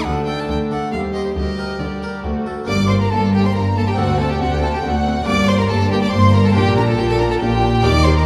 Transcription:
0.04 cello section D2, harpsichord D2, double bass section D2, viola section A3, violin section D4 A4, violin F#5
0.26 harpsichord A3 D4 A4, violin G5
0.40 violin A5
0.47 double bass section D2, cello section D3, harpsichord D3, violin section A#4, violin G5
0.71 harpsichord A3 D4 A4, violin F#5
0.90 harpsichord D#2, cello section D#2, double bass section D#2, viola section G3, violin section G4 C5, violin F5
1.13 harpsichord G4 C5, violin D#5
1.25 violin C5
1.34 double bass section D2, cello section D2, harpsichord D2, viola section G3, violin section G4 A#4, violin D#5
1.58 harpsichord G4 A#4
1.80 double bass section D2, harpsichord D3, cello section D3, viola section G3, violin section G4 A#4, violin D5
2.02 harpsichord G4 A#4
2.23 double bass section D2, harpsichord D2, cello section D2, viola section A3, violin section F#4 A4
2.46 harpsichord A3 F#4 A4
2.64 harpsichord A#3 D4 G4
2.68 double bass section G1, harpsichord G2, cello section G2, viola section A#3, violin D5, violin section D6
2.88 viola section A#3, violin C5, violin section C6
3.01 violin A#4, violin section A#5
3.10 double bass section G1, cello section G2, harpsichord G2, viola section A#3, violin A4, violin section A5
3.32 viola section A#3, violin G4, violin section G5
3.44 violin C5, violin section C6
3.53 double bass section G1, harpsichord G2, cello section G2, viola section A#3, violin A#4, violin section A#5
3.76 viola section A#3, violin A4, violin section A5
3.87 violin G4, violin section G5
3.94 harpsichord C4 D4 A4, violin F#4
3.98 harpsichord D2, double bass section D2, cello section D2, viola section C4, violin section F#5
4.18 viola section C4, violin A4, violin section A5
4.29 violin G4, violin section G5
4.41 cello section D2, double bass section D2, harpsichord D2, viola section C4, violin F#4, violin section F#5
4.52 violin G4, violin section G5
4.61 viola section C4, violin A4, violin section A5
4.73 violin G4, violin section G5
4.83 double bass section D2, cello section D2, harpsichord D2, viola section C4, violin F#4, violin section F#5
5.06 viola section C4
5.22 harpsichord A#3 D4 G4, violin D5, violin section D6
5.27 double bass section G1, harpsichord G2, cello section G2, viola section A#3, violin section D6
5.48 viola section A#3, violin C5, violin section C6
5.59 violin A#4, violin section A#5
5.69 double bass section G1, harpsichord G2, cello section G2, viola section A#3, violin A4, violin section A5
5.90 viola section A#3, violin G4, violin section G5
6.02 violin D5, violin section D6
6.12 double bass section G1, cello section G2, harpsichord G2, viola section A#3, violin C5, violin section C6
6.34 viola section A#3, violin A#4, violin section A#5
6.45 violin A4, violin section A5
6.51 harpsichord A#3 D4 G4, violin section G5
6.55 double bass section A#1, harpsichord A#2, cello section A#2, viola section D4, violin G4, violin section G5
6.76 viola section D4, violin A#4, violin section A#5
6.86 violin A4, violin section A5
6.91 violin section A5
6.97 double bass section A#1, cello section A#2, harpsichord A#2, viola section D4, violin G4, violin section G5
7.09 violin A4, violin section A5
7.18 viola section D4, violin A#4, violin section A#5
7.29 violin A4, violin section A5
7.40 double bass section A#1, cello section A#2, harpsichord A#2, viola section D4, violin G4, violin section G5
7.63 viola section D4
7.81 double bass section D#2, cello section D#3, harpsichord A#3 D#4 G4, viola section G4, violin D5, violin section D6
7.85 harpsichord D#3
8.04 viola section G4, violin C5, violin section C6
8.16 violin A#4, violin section A#5

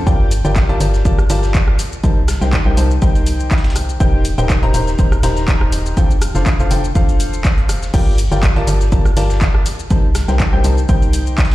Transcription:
0.07 fm bass G1, upright piano F4 G4 A#4 D5 G5, kick, closed hi-hat, shaker
0.31 closed hi-hat, open hi-hat, shaker
0.45 fm bass G1, upright piano F4 G4 A#4 D5 G5, shaker
0.56 kick, snare, clap, closed hi-hat, shaker
0.69 fm bass G1, upright piano F4 G4 A#4 D5 A5, closed hi-hat
0.80 fm bass G1, upright piano F4 G4 A#4 D5 A5, closed hi-hat, open hi-hat, shaker
0.94 snare, shaker
1.05 fm bass G1, upright piano F4 G4 A#4 D5 A5, kick, closed hi-hat, shaker
1.19 cross-stick, shaker
1.30 fm bass G1, upright piano F4 G4 A#4 D5 A5, open hi-hat, shaker
1.43 snare, shaker
1.54 kick, snare, clap, closed hi-hat, shaker
1.68 cross-stick
1.79 closed hi-hat, open hi-hat, shaker
1.92 shaker
2.03 fm bass C2, upright piano D#4 G4 A#4 C5 A5, kick, closed hi-hat, shaker
2.28 cross-stick, snare, closed hi-hat, open hi-hat, shaker
2.41 fm bass C2, upright piano D#4 G4 A#4 C5 G5, snare, shaker
2.53 kick, snare, clap, closed hi-hat, shaker
2.66 fm bass C2, upright piano D#4 G4 A#4 C5 G5
2.77 fm bass C2, upright piano D#4 G4 A#4 C5 A5, closed hi-hat, open hi-hat, shaker
2.91 shaker
3.02 fm bass C2, upright piano D#4 G4 A#4 C5 G5, kick, closed hi-hat, shaker
3.15 closed hi-hat, shaker
3.27 closed hi-hat, open hi-hat, shaker
3.40 shaker
3.51 kick, snare, clap, closed hi-hat, shaker
3.58 snare, closed hi-hat
3.64 snare, closed hi-hat
3.70 snare, closed hi-hat
3.76 cross-stick, closed hi-hat, open hi-hat, shaker
3.89 shaker
4.00 fm bass D#1, upright piano D#4 G4 A#4 C5 G5, kick, closed hi-hat, shaker
4.25 closed hi-hat, open hi-hat, shaker
4.38 fm bass D#1, upright piano D#4 G4 A#4 C5 G5, shaker
4.49 kick, snare, clap, closed hi-hat, shaker
4.63 fm bass D#1, upright piano D#4 G4 A#4 C5 A#5, closed hi-hat
4.74 fm bass D#1, upright piano D#4 G4 A#4 C5 A#5, closed hi-hat, open hi-hat, shaker
4.87 snare, shaker
4.99 fm bass D#1, upright piano D#4 G4 A#4 C5 A#5, kick, closed hi-hat, shaker
5.12 cross-stick, shaker
5.23 fm bass D#1, upright piano D#4 G4 A#4 C5 A#5, snare, closed hi-hat, open hi-hat, shaker
5.37 snare, shaker
5.48 kick, snare, clap, closed hi-hat, shaker
5.61 cross-stick
5.72 closed hi-hat, open hi-hat, shaker
5.86 shaker
5.97 fm bass F1, upright piano D4 F4 A4 C5 G5, kick, closed hi-hat, shaker
6.11 shaker
6.22 cross-stick, closed hi-hat, open hi-hat, shaker
6.35 fm bass F1, upright piano D4 F4 A4 C5 F5, snare, shaker
6.46 kick, snare, clap, closed hi-hat, shaker
6.59 fm bass F1, upright piano D4 F4 A4 C5 F5, shaker
6.71 fm bass F1, upright piano D4 F4 A4 C5 G5, closed hi-hat, open hi-hat, shaker
6.84 shaker
6.95 fm bass F1, upright piano D4 F4 A4 C5 F5, kick, closed hi-hat, shaker
7.09 closed hi-hat, shaker
7.20 closed hi-hat, open hi-hat, shaker
7.33 shaker
7.44 kick, snare, clap, closed hi-hat, shaker
7.58 closed hi-hat
7.69 cross-stick, closed hi-hat, open hi-hat, shaker
7.82 snare, shaker
7.94 fm bass G1, upright piano F4 G4 A#4 D5 G5, kick, closed hi-hat, crash, shaker
8.18 closed hi-hat, open hi-hat, shaker
8.32 fm bass G1, upright piano F4 G4 A#4 D5 G5, shaker
8.43 kick, snare, clap, closed hi-hat, shaker
8.56 fm bass G1, upright piano F4 G4 A#4 D5 A5, closed hi-hat
8.67 fm bass G1, upright piano F4 G4 A#4 D5 A5, closed hi-hat, open hi-hat, shaker
8.81 snare, shaker
8.92 fm bass G1, upright piano F4 G4 A#4 D5 A5, kick, closed hi-hat, shaker
9.05 cross-stick, shaker
9.17 fm bass G1, upright piano F4 G4 A#4 D5 A5, open hi-hat, shaker
9.30 snare, shaker
9.41 kick, snare, clap, closed hi-hat, shaker
9.55 cross-stick
9.66 closed hi-hat, open hi-hat, shaker
9.79 shaker
9.90 fm bass C2, upright piano D#4 G4 A#4 C5 A5, kick, closed hi-hat, shaker
10.15 cross-stick, snare, closed hi-hat, open hi-hat, shaker
10.28 fm bass C2, upright piano D#4 G4 A#4 C5 G5, snare, shaker
10.40 kick, snare, clap, closed hi-hat, shaker
10.53 fm bass C2, upright piano D#4 G4 A#4 C5 G5
10.64 fm bass C2, upright piano D#4 G4 A#4 C5 A5, closed hi-hat, open hi-hat, shaker
10.78 shaker
10.89 fm bass C2, upright piano D#4 G4 A#4 C5 G5, kick, closed hi-hat, shaker
11.02 closed hi-hat, shaker
11.13 closed hi-hat, open hi-hat, shaker
11.27 shaker
11.38 kick, snare, clap, closed hi-hat, shaker
11.45 snare, closed hi-hat
11.51 snare, closed hi-hat

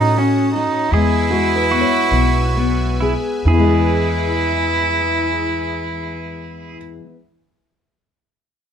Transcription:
Already playing: upright bass A2, steel-string acoustic guitar A3 C#4 F#4, cello D#4, pedal steel guitar A4, analog synth pad C#5 F#5 A5 D#6
0.18 cello C#4, steel-string acoustic guitar F#4
0.53 cello D#4, steel-string acoustic guitar F#4
0.90 upright bass E2, steel-string acoustic guitar E2 G#3 B3, cello E4, pedal steel guitar G#4, analog synth pad B4 E5 G#5 E6
1.30 steel-string acoustic guitar G#3, felt piano F#4
1.56 felt piano B4
1.71 steel-string acoustic guitar B3, pedal steel guitar F#4
1.80 felt piano C#5
2.11 upright bass B1, steel-string acoustic guitar E3 B3
2.57 steel-string acoustic guitar B3
3.00 pedal steel guitar E4, steel-string acoustic guitar G#4
3.45 upright bass E2, steel-string acoustic guitar E2, analog synth pad E3 E4 G#4 B4, felt piano E4, cello E4, pedal steel guitar G#4
3.54 steel-string acoustic guitar E3
3.59 steel-string acoustic guitar G#3
3.64 steel-string acoustic guitar B3
3.69 steel-string acoustic guitar G#4

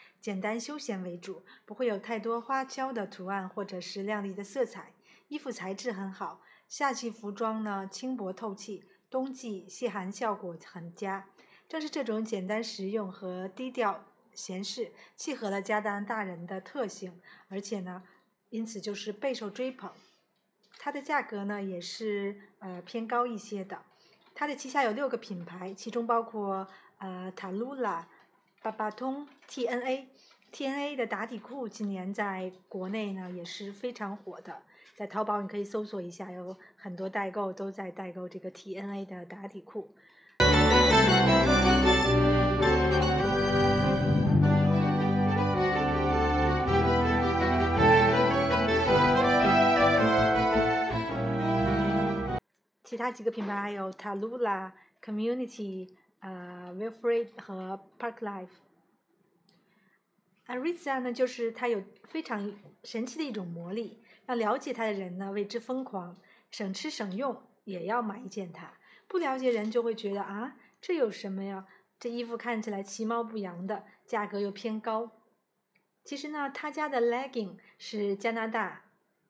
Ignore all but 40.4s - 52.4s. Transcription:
Already playing: double bass section D2, cello section D3, bassoon F#3, viola section D4 F#4, trumpet B4, oboe B4, violin section B5 B6
40.52 viola section B3 D4, clarinet A4, trumpet A4, violin section A5 A6, flute A5
40.70 french horn section B3 F#4, viola section D4 F#4, clarinet B4, trumpet B4, violin section B5 B6, flute B5
40.90 double bass section C2, cello section C3, bassoon E3, viola section A3 E4, clarinet A4, trumpet A4, oboe C5, violin section A5 A6, flute A5
41.08 viola section C4 A4, clarinet F#4, trumpet F#4, violin section F#5 F#6, flute F#5
41.26 viola section A3 E4, french horn section C4 E4, clarinet E4, trumpet E4, violin section E5 E6, flute E5
41.45 bassoon F#3, viola section C4 F#4, clarinet D4, trumpet D4, violin section D5 D6, oboe D5, flute D5
41.64 viola section D4 A4, clarinet F#4, trumpet F#4, violin section F#5 F#6, flute F#5
41.83 viola section C4 F#4, french horn section D4 F#4, clarinet A4, trumpet A4, violin section A5 A6, flute A5
42.04 double bass section B1, cello section B2, bassoon G3, french horn section D4 G4, viola section D4 G4, oboe D5
42.60 double bass section D2, cello section D3, bassoon F#3, french horn section C4 F#4, viola section C4 F#4, clarinet A4, trumpet A4, oboe C5, violin section A5 A6, flute A5
42.91 clarinet G4, trumpet G4, violin section G5 G6, flute G5
43.00 trumpet F#4, clarinet F#4, violin section F#5 F#6, flute F#5
43.20 double bass section G1, timpani G2, cello section G2, bassoon G3, french horn section B3 G4, viola section B3 G4, clarinet G4, trumpet G4, oboe B4, violin section G5 G6, flute G5
43.29 timpani G2
43.38 timpani G2
43.45 timpani G2
43.53 timpani G2
43.61 timpani G2
43.69 timpani G2
43.77 timpani G2
43.82 timpani G2, french horn section C4
43.94 timpani G2
44.01 timpani G2, french horn section B3
44.10 timpani G2
44.17 timpani G2
44.23 timpani G2, french horn section D4
44.34 timpani G2
44.41 double bass section G2, bassoon B3, french horn section B3 D4, clarinet D4, viola section D4 G4, cello section D4, violin section B4 D5, oboe D5, flute D5, trumpet G5
44.61 viola section B3 B4, violin section D5
44.71 clarinet E4, cello section E4, violin section E5
44.79 viola section D4 G4, clarinet F#4, cello section F#4, violin section B4 F#5
44.98 viola section B3 B4, clarinet G4, cello section G4, violin section D5 G5
45.19 viola section D4 G4, violin section B4
45.27 clarinet A4, cello section A4, violin section A5
45.36 viola section B3 B4, clarinet B4, cello section B4, violin section D5 B5
45.54 double bass section D2, bassoon C4, french horn section C4, viola section D4 F#4, clarinet F#4, cello section F#4, violin section C5 F#5, trumpet F#5, flute F#5
45.74 viola section C4 A4, clarinet A4, cello section A4, violin section D5 A5
45.93 viola section D4 F#4, clarinet G4, cello section G4, violin section C5 G5
46.11 viola section C4 A4, clarinet A4, cello section A4, violin section D5 A5
46.29 viola section D4 F#4, violin section C5
46.49 viola section C4 A4, cello section F#4, clarinet F#4, violin section D5 F#5
46.66 timpani E2, double bass section E2, viola section G3 E4, bassoon B3, french horn section B3 E4, cello section G4, clarinet G4, violin section E5 G5, oboe E5, trumpet G5, flute G5
46.85 viola section B3 G4, cello section B4, clarinet B4, violin section G5 B5
47.04 viola section G3 E4, cello section A4, clarinet A4, violin section E5 A5
47.22 viola section B3 G4, cello section G4, clarinet G4, violin section G5
47.41 viola section G3 E4, cello section F#4, clarinet F#4, violin section E5 F#5
47.58 viola section B3 G4, clarinet G4, cello section G4, violin section G5
47.76 timpani E2, viola section A3 E4, french horn section C#4, bassoon C#4, cello section A4, clarinet A4, violin section A5
47.96 viola section C#4 G4, violin section G5
48.13 viola section A3 E4, clarinet B4, cello section B4, violin section A5 B5
48.31 viola section C#4 G4, clarinet C#5, cello section C#5, violin section G5 C#6
48.49 viola section A3 E4, clarinet B4, cello section B4, violin section A5 B5
48.68 viola section C#4 G4, clarinet A4, cello section A4, violin section G5 A5
48.86 double bass section G1, viola section G3 B3, french horn section B3 E4, bassoon B3, violin section B4 B5, clarinet B4, cello section B4, oboe E5, flute G5, trumpet G5
49.05 double bass section G1, viola section B3 E4, violin section G5
49.14 clarinet C5, cello section C5, violin section C6
49.23 double bass section G1, viola section B3, clarinet D5, cello section D5, violin section E5 D6
49.41 double bass section G1, viola section G3 B3, violin section B4 E6, clarinet E5, cello section E5
49.78 double bass section G1, viola section B3, clarinet D5, cello section D5, violin section E5 D6
49.91 cello section D5
49.96 double bass section A1, french horn section A3, bassoon A3, viola section A3, clarinet C5, violin section C5 C6, cello section C5, trumpet F#5, flute F#5
50.16 double bass section A1, viola section A3 E4, violin section F#5
50.34 double bass section A1, viola section A3 C4, clarinet B4, cello section B4, violin section E5 B5
50.52 double bass section A1, viola section A3, clarinet A4, cello section A4, violin section C5 A5
50.91 double bass section A1, viola section A3 C4, cello section E4, clarinet E4, violin section E5
51.09 double bass section A#1, viola section G3 E4, french horn section A#3 E4, bassoon A#3, clarinet C#4, cello section C#4, violin section C#5 E5, oboe E5, flute G5, trumpet G5
51.38 clarinet D#4, cello section D#4, violin section D#5
51.47 clarinet E4, cello section E4, violin section E5
51.66 double bass section C#2, clarinet F#4, cello section F#4, violin section F#5
51.97 clarinet E4, cello section E4, violin section E5
52.07 cello section G4, clarinet G4, violin section G5
52.27 double bass section B1, timpani B2, viola section F#3 D#4, french horn section B3 D#4, bassoon B3, cello section F#4, clarinet F#4, oboe D#5, violin section F#5, trumpet F#5, flute F#5

